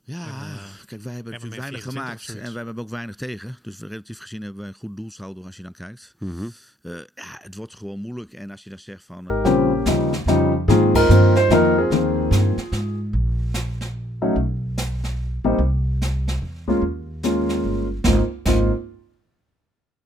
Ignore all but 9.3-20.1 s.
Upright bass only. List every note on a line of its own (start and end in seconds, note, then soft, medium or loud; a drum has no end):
9.30 9.44 G#1 medium
9.45 9.85 A#1 medium
9.86 10.25 D#2 medium
10.26 10.66 F2 medium
10.68 11.08 G#2 medium
11.09 11.49 G2 loud
11.50 11.90 F2 medium
11.90 12.30 D#2 medium
12.31 12.56 G2 loud
12.57 muted upright bass stroke soft
12.72 13.12 G#2 medium
13.13 14.32 A#1 medium
14.36 15.40 B1 medium
15.44 15.58 A1 medium
15.59 16.37 C2 medium
16.42 16.80 E2 medium
16.82 17.60 D#2 medium
17.64 18.02 G1 medium
18.05 18.19 G#1 medium
18.46 18.70 G#1 medium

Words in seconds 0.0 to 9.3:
Ja, kijk, wij hebben natuurlijk weinig 24 gemaakt en wij hebben ook weinig tegen. Dus we- relatief gezien hebben wij een goed doelsaldo als je dan kijkt. Mhm. Eh, ja, het wordt gewoon moeilijk. En als je dan zegt van...